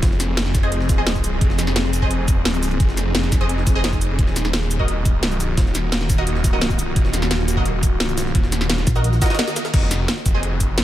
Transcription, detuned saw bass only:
0.03 1.02 F1 loud
1.02 1.24 D#1 loud
1.24 1.40 C#1 loud
1.41 2.40 F1 loud
2.40 2.62 D#1 loud
2.62 2.79 C#1 loud
2.80 4.17 F1 loud
4.19 5.18 D#1 loud
5.18 5.40 C#1 loud
5.40 5.56 B0 loud
5.57 6.95 D#1 loud
6.96 8.34 D#1 loud
8.35 8.86 D#1 loud
9.74 10.07 F1 loud
10.26 10.76 F1 loud
10.78 10.84 F#1 loud

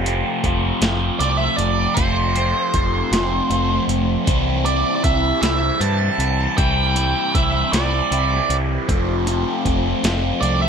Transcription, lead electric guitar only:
1.19 1.37 D5 medium
1.37 1.56 E5 medium
1.56 1.97 D5 medium
1.94 3.83 C5 medium
4.65 4.94 D5 medium
4.95 5.03 D5 medium
5.04 5.40 E5 medium
5.42 5.82 E5 medium
5.80 6.57 A5 medium
6.58 7.37 G5 medium
7.35 7.70 E5 medium
7.73 8.55 D5 medium
10.41 10.61 D5 medium
10.61 10.68 E5 medium

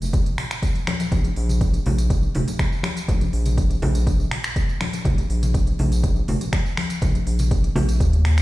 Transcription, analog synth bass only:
0.00 0.32 F1 medium
1.12 1.29 A#1 loud
1.37 1.80 A#1 loud
1.86 2.29 A#1 medium
2.35 2.44 F1 medium
3.08 3.26 A#1 loud
3.33 3.77 A#1 loud
3.82 4.26 A#1 medium
5.05 5.23 A#1 loud
5.30 5.73 A#1 loud
5.79 6.22 A#1 medium
6.28 6.37 F1 medium
7.02 7.19 A#1 loud
7.27 7.70 A#1 loud
7.76 8.00 A#1 medium
8.00 8.41 D#2 medium

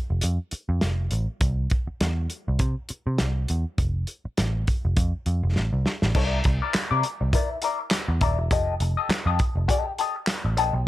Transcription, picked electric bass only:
0.10 0.21 F1 medium
0.24 0.37 F2 medium
0.53 muted picked electric bass stroke soft
0.69 0.80 F2 medium
0.82 1.07 F1 medium
1.12 1.26 A1 medium
1.41 1.66 C2 loud
1.88 muted picked electric bass stroke soft
2.01 2.26 E2 medium
2.48 2.59 C2 medium
2.60 2.74 C3 loud
2.90 muted picked electric bass stroke soft
3.07 3.18 C3 medium
3.20 3.45 C2 medium
3.50 3.64 E2 medium
3.78 4.04 F1 medium
4.25 muted picked electric bass stroke soft
4.39 4.64 A1 medium
4.85 4.96 F1 medium
4.97 5.11 F2 medium
5.26 5.41 F2 loud
5.43 5.54 F1 loud
5.56 5.70 A1 medium
5.73 5.84 C2 medium
6.03 6.14 A1 medium
6.15 6.40 C2 loud
6.45 6.59 C2 loud
6.75 muted picked electric bass stroke medium
6.91 7.02 C3 loud
7.21 7.32 C2 medium
8.08 8.20 E2 loud
8.21 8.38 D#1 loud
8.38 8.51 E1 loud
8.51 8.76 F1 loud
8.80 8.95 F1 medium
9.09 muted picked electric bass stroke medium
9.26 9.37 F2 loud
9.55 9.67 F1 loud
10.45 10.56 A1 loud
10.56 10.71 A#1 loud
10.73 10.87 B1 loud

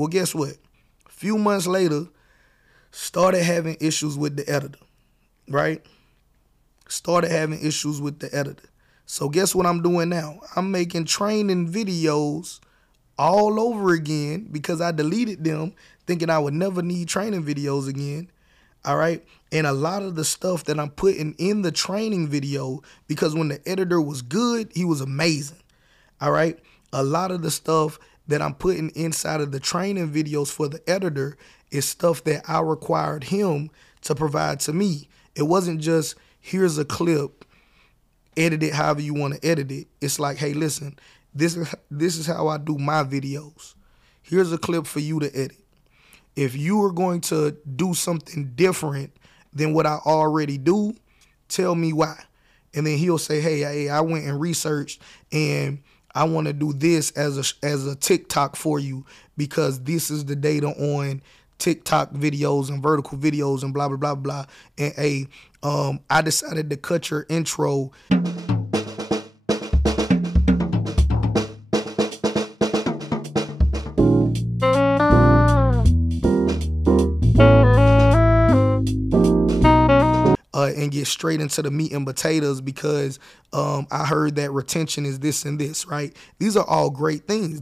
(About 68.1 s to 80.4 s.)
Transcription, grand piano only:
73.97 74.20 D#3 medium
73.97 74.20 G#3 medium
73.97 74.20 C#4 medium
73.97 74.20 F4 medium
75.11 75.33 D3 soft
75.11 75.33 G3 soft
75.11 75.33 C4 soft
75.11 75.33 F4 medium
76.24 76.46 G3 medium
76.24 76.46 C4 soft
76.24 76.46 F4 soft
76.24 76.46 A#4 medium
76.86 76.98 G3 medium
76.86 76.98 C4 medium
76.86 76.98 F4 medium
76.86 76.99 A#4 medium
77.38 77.59 B3 soft
77.38 77.59 E4 soft
77.38 77.60 A4 medium
77.38 77.59 C#5 medium
79.12 79.60 F3 medium
79.12 79.60 A#3 soft
79.12 79.60 D#4 medium
79.12 79.60 G4 medium
80.23 80.35 D#3 medium
80.23 80.35 G#3 medium
80.23 80.35 C#4 medium
80.23 80.35 F#4 medium

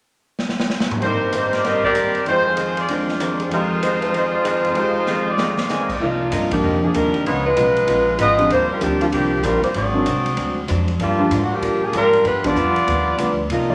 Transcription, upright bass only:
6.00 6.31 C2 medium
6.32 6.62 G2 medium
6.63 6.93 F2 medium
6.95 7.25 D#2 medium
7.26 7.56 C#2 medium
7.57 7.87 B1 medium
7.88 8.18 A#1 medium
8.19 8.49 G#1 medium
8.51 8.69 D#2 medium
8.71 muted upright bass stroke soft
8.81 9.11 D2 medium
9.12 9.42 C2 medium
9.43 9.61 A#1 medium
9.64 muted upright bass stroke soft
9.75 10.05 G#1 medium
10.06 10.36 C2 medium
10.37 10.68 D2 medium
10.70 10.99 F2 medium
10.99 11.30 G2 medium
11.31 11.49 G#2 medium
11.51 muted upright bass stroke soft
11.62 11.92 A#2 medium
11.93 12.23 G#2 medium
12.24 12.55 G2 medium
12.56 12.86 F2 medium
12.87 13.17 D#2 medium
13.18 13.49 D2 medium
13.49 13.75 C2 medium

